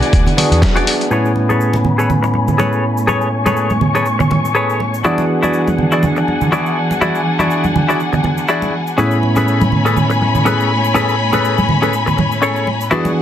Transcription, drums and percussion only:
0.03 closed hi-hat
0.13 kick, closed hi-hat
0.27 closed hi-hat, low conga
0.37 open hi-hat, muted conga, high conga, low conga
0.52 closed hi-hat
0.62 kick, snare, closed hi-hat
0.76 closed hi-hat, muted conga
0.87 open hi-hat
1.01 closed hi-hat
1.11 high conga, cabasa
1.25 cabasa
1.36 muted conga
1.50 high conga, cabasa
1.61 cabasa
1.73 muted conga, high conga, cabasa
1.85 low conga
1.99 cabasa
2.10 low conga, cabasa
2.23 muted conga, cabasa
2.34 high conga
2.48 low conga, cabasa
2.59 muted conga, cabasa
2.73 cabasa
2.97 cabasa
3.08 muted conga, high conga, cabasa
3.21 cabasa
3.46 muted conga, high conga, cabasa
3.57 cabasa
3.70 high conga, cabasa
3.81 low conga
3.95 muted conga, cabasa
4.06 cabasa
4.20 low conga, cabasa
4.31 muted conga, high conga, low conga
4.45 cabasa
4.55 cabasa
4.70 cabasa
4.80 muted conga
4.94 cabasa
5.04 high conga, cabasa
5.18 muted conga, cabasa
5.43 high conga, cabasa
5.53 cabasa
5.67 muted conga, high conga, cabasa
5.78 low conga
5.92 cabasa
6.03 muted conga, low conga, cabasa
6.16 cabasa
6.28 high conga
6.41 low conga, cabasa
6.52 muted conga, cabasa
6.66 cabasa
6.91 muted conga, cabasa
7.01 high conga, cabasa
7.15 cabasa
7.39 muted conga, high conga, cabasa
7.51 cabasa
7.64 high conga, cabasa
7.76 muted conga, low conga
7.90 cabasa
8.00 cabasa
8.13 low conga, cabasa
8.24 muted conga, high conga, low conga
8.38 cabasa
8.48 cabasa
8.62 muted conga, cabasa
8.87 cabasa
8.98 high conga, cabasa
9.11 cabasa
9.23 muted conga
9.36 high conga, cabasa
9.48 cabasa
9.61 muted conga, high conga, cabasa
9.72 low conga
9.86 cabasa
9.96 low conga, cabasa
10.10 muted conga, cabasa
10.22 high conga
10.35 low conga, cabasa
10.46 muted conga, cabasa
10.60 cabasa
10.84 cabasa
10.95 muted conga, high conga, cabasa
11.09 cabasa
11.33 muted conga, high conga, cabasa
11.45 cabasa
11.58 high conga, cabasa
11.69 low conga
11.83 muted conga, cabasa
11.93 cabasa
12.07 low conga, cabasa
12.18 muted conga, high conga, low conga
12.32 cabasa
12.42 cabasa
12.56 cabasa
12.67 muted conga
12.81 cabasa
12.91 high conga, cabasa
13.05 muted conga, cabasa

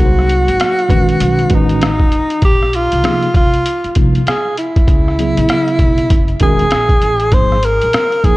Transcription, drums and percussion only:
0.19 cross-stick
0.29 closed hi-hat
0.48 closed hi-hat
0.60 cross-stick, closed hi-hat
0.79 closed hi-hat
0.90 kick, closed hi-hat
1.09 closed hi-hat
1.20 closed hi-hat
1.39 closed hi-hat
1.50 kick, closed hi-hat
1.69 closed hi-hat
1.82 cross-stick, closed hi-hat
2.00 kick
2.12 closed hi-hat
2.30 closed hi-hat
2.42 kick, closed hi-hat
2.63 cross-stick
2.73 closed hi-hat
2.92 closed hi-hat
3.04 cross-stick, closed hi-hat
3.23 closed hi-hat
3.34 kick, closed hi-hat
3.54 closed hi-hat
3.66 closed hi-hat
3.84 closed hi-hat
3.95 kick, closed hi-hat
4.15 closed hi-hat
4.27 cross-stick, closed hi-hat
4.57 closed hi-hat
4.76 kick, closed hi-hat
4.88 kick, closed hi-hat
5.08 cross-stick
5.19 closed hi-hat
5.37 closed hi-hat
5.49 cross-stick, closed hi-hat
5.68 closed hi-hat
5.79 kick, closed hi-hat
5.98 closed hi-hat
6.10 kick, closed hi-hat
6.28 closed hi-hat
6.40 kick, closed hi-hat
6.59 closed hi-hat
6.71 cross-stick, closed hi-hat
6.89 kick, closed hi-hat
7.02 closed hi-hat
7.20 closed hi-hat
7.32 kick, closed hi-hat
7.52 cross-stick
7.63 closed hi-hat
7.82 closed hi-hat
7.93 cross-stick, closed hi-hat
8.12 closed hi-hat
8.24 kick, closed hi-hat

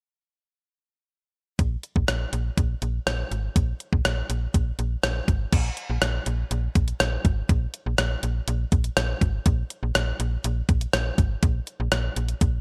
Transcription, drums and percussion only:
1.59 kick, closed hi-hat
1.83 closed hi-hat
1.96 kick
2.08 cross-stick, closed hi-hat
2.33 closed hi-hat
2.57 kick, closed hi-hat
2.82 closed hi-hat
3.07 cross-stick, closed hi-hat
3.32 closed hi-hat
3.56 kick, closed hi-hat
3.80 closed hi-hat
3.93 kick
4.05 cross-stick, closed hi-hat
4.30 closed hi-hat
4.54 kick, closed hi-hat
4.79 closed hi-hat
5.03 cross-stick, closed hi-hat
5.28 kick, closed hi-hat
5.52 kick, closed hi-hat, crash
5.77 closed hi-hat
6.02 cross-stick, closed hi-hat
6.26 closed hi-hat
6.51 closed hi-hat
6.75 kick, closed hi-hat
6.88 closed hi-hat
7.00 cross-stick, closed hi-hat
7.25 kick, closed hi-hat
7.49 kick, closed hi-hat
7.74 closed hi-hat
7.98 cross-stick, closed hi-hat
8.23 closed hi-hat
8.48 closed hi-hat
8.72 kick, closed hi-hat
8.84 closed hi-hat
8.97 cross-stick, closed hi-hat
9.21 kick, closed hi-hat
9.46 kick, closed hi-hat
9.70 closed hi-hat
9.95 cross-stick, closed hi-hat
10.20 closed hi-hat
10.44 closed hi-hat
10.69 kick, closed hi-hat
10.81 closed hi-hat
10.93 cross-stick, closed hi-hat
11.18 kick, closed hi-hat
11.43 kick, closed hi-hat
11.67 closed hi-hat
11.92 cross-stick, closed hi-hat
12.16 closed hi-hat
12.28 closed hi-hat
12.41 kick, closed hi-hat

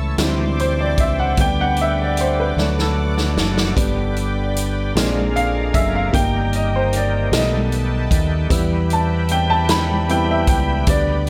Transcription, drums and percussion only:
0.18 snare, closed hi-hat
0.59 closed hi-hat
0.98 kick, closed hi-hat
1.37 kick, closed hi-hat
1.76 closed hi-hat
2.17 closed hi-hat
2.58 snare
2.79 snare
3.18 snare
3.37 snare
3.57 snare
3.77 kick, closed hi-hat
4.16 closed hi-hat
4.56 closed hi-hat
4.96 snare, closed hi-hat
5.36 closed hi-hat
5.74 kick, closed hi-hat
6.14 kick, closed hi-hat
6.53 closed hi-hat
6.93 closed hi-hat
7.33 snare, closed hi-hat
7.72 closed hi-hat
8.11 kick, closed hi-hat
8.50 kick, closed hi-hat
8.90 closed hi-hat
9.29 closed hi-hat
9.69 snare, closed hi-hat
10.09 closed hi-hat
10.47 kick, closed hi-hat
10.87 kick, closed hi-hat

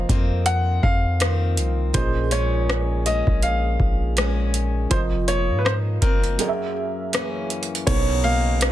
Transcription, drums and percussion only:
0.09 kick, closed hi-hat
0.46 closed hi-hat
0.83 kick
1.20 cross-stick, closed hi-hat
1.57 closed hi-hat
1.94 kick, closed hi-hat
2.31 closed hi-hat
2.70 cross-stick
3.06 closed hi-hat
3.27 kick
3.42 closed hi-hat
3.80 kick
4.17 cross-stick, closed hi-hat
4.54 closed hi-hat
4.91 kick, closed hi-hat
5.28 closed hi-hat
5.66 cross-stick
6.02 kick, closed hi-hat
6.24 closed hi-hat
6.39 closed hi-hat
7.13 cross-stick, closed hi-hat
7.50 closed hi-hat
7.63 closed hi-hat
7.75 closed hi-hat
7.87 kick, closed hi-hat, crash
8.61 cross-stick, closed hi-hat

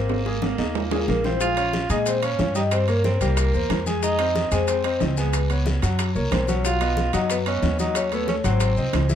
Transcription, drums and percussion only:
0.09 high bongo, high conga, high timbale, long guiro
0.25 high bongo, high conga
0.42 low bongo, high conga, high timbale, short guiro
0.58 high timbale, short guiro
0.75 high conga, low timbale, long guiro
0.91 low bongo, high conga, low timbale
1.08 low bongo, high conga, low timbale, short guiro
1.24 low bongo, high conga, low timbale, short guiro
1.41 high bongo, long guiro, maracas
1.57 high bongo, high conga, high timbale, maracas
1.73 high bongo, high conga, low timbale, short guiro, maracas
1.89 high bongo, high timbale, short guiro, maracas
2.06 high bongo, high conga, high timbale, long guiro, maracas
2.23 high conga, high timbale, maracas
2.39 high bongo, low bongo, high conga, low timbale, short guiro, maracas
2.55 high bongo, short guiro, maracas
2.71 high bongo, high conga, high timbale, long guiro, maracas
2.88 high bongo, high conga, high timbale, maracas
3.04 high bongo, high conga, low timbale, short guiro, maracas
3.21 high bongo, high timbale, short guiro, maracas
3.37 high bongo, high conga, high timbale, long guiro, maracas
3.54 high conga, maracas
3.70 high bongo, low bongo, high conga, high timbale, low timbale, short guiro, maracas
3.86 high bongo, high conga, short guiro, maracas
4.03 high bongo, high conga, long guiro, maracas
4.19 high bongo, high conga, high timbale, maracas
4.35 high bongo, high conga, low timbale, short guiro, maracas
4.52 high bongo, high conga, high timbale, short guiro, maracas
4.68 high bongo, high conga, high timbale, long guiro, maracas
4.84 high conga, high timbale, maracas
5.00 high bongo, low bongo, high conga, low timbale, short guiro, maracas
5.17 high bongo, short guiro, maracas
5.33 high bongo, high conga, high timbale, long guiro, maracas
5.49 high bongo, high conga, high timbale, maracas
5.66 high bongo, high conga, low timbale, short guiro, maracas
5.82 high bongo, high timbale, short guiro, maracas
5.99 high bongo, high conga, high timbale, long guiro, maracas
6.15 high conga, maracas
6.31 high bongo, low bongo, high conga, high timbale, low timbale, short guiro, maracas
6.47 high bongo, high conga, short guiro, maracas
6.64 high bongo, high conga, long guiro, maracas
6.80 high bongo, high conga, high timbale, maracas
6.97 high bongo, high conga, low timbale, short guiro, maracas
7.13 high bongo, high conga, high timbale, short guiro, maracas
7.29 high bongo, high conga, high timbale, long guiro, maracas
7.46 high conga, high timbale, maracas
7.62 high bongo, low bongo, high conga, low timbale, short guiro, maracas
7.79 high bongo, high conga, short guiro, maracas
7.95 high bongo, high conga, high timbale, long guiro, maracas
8.11 high bongo, high conga, high timbale, maracas
8.28 high bongo, high conga, low timbale, short guiro, maracas
8.44 high bongo, high timbale, short guiro, maracas
8.60 high bongo, high conga, high timbale, long guiro, maracas
8.77 high conga, maracas
8.93 high bongo, low bongo, high conga, high timbale, low timbale, short guiro, maracas
9.09 high bongo, high conga, short guiro, maracas

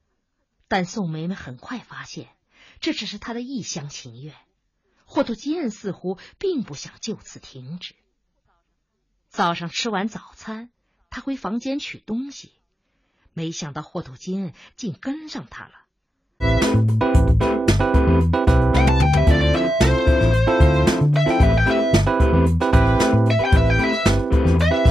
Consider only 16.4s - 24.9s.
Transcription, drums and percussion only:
16.48 closed hi-hat
16.61 snare, closed hi-hat
16.74 closed hi-hat
16.88 closed hi-hat
17.14 kick, closed hi-hat
17.27 kick, closed hi-hat
17.41 snare, closed hi-hat
17.68 snare, closed hi-hat
17.94 kick, closed hi-hat
18.21 closed hi-hat
18.34 closed hi-hat
18.47 kick, snare, closed hi-hat
18.61 closed hi-hat
18.74 snare
18.87 high tom
19.00 mid tom
19.13 floor tom
19.27 kick, closed hi-hat
19.41 closed hi-hat
19.53 closed hi-hat
19.80 snare, closed hi-hat
19.94 closed hi-hat
20.07 kick, closed hi-hat
20.20 snare, closed hi-hat
20.34 closed hi-hat
20.60 kick, closed hi-hat
20.74 closed hi-hat
20.87 snare, closed hi-hat
21.01 closed hi-hat
21.13 closed hi-hat
21.28 snare
21.40 kick, closed hi-hat
21.53 closed hi-hat
21.66 closed hi-hat
21.93 snare, closed hi-hat
22.20 kick, closed hi-hat
22.46 closed hi-hat
22.60 snare, closed hi-hat
22.73 kick, closed hi-hat
22.87 closed hi-hat
22.99 snare, closed hi-hat
23.26 closed hi-hat
23.39 closed hi-hat
23.52 kick, closed hi-hat
23.66 closed hi-hat
23.79 closed hi-hat
23.92 snare
24.05 snare, closed hi-hat
24.19 closed hi-hat
24.32 kick, closed hi-hat
24.46 snare, closed hi-hat
24.59 closed hi-hat
24.85 kick, snare, closed hi-hat

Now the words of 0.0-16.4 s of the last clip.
但宋梅梅很快发现，这只是她的一厢情愿。霍图金似乎并不想就此停止。早上吃完早餐，他回房间取东西，没想到霍图金竟跟上他了。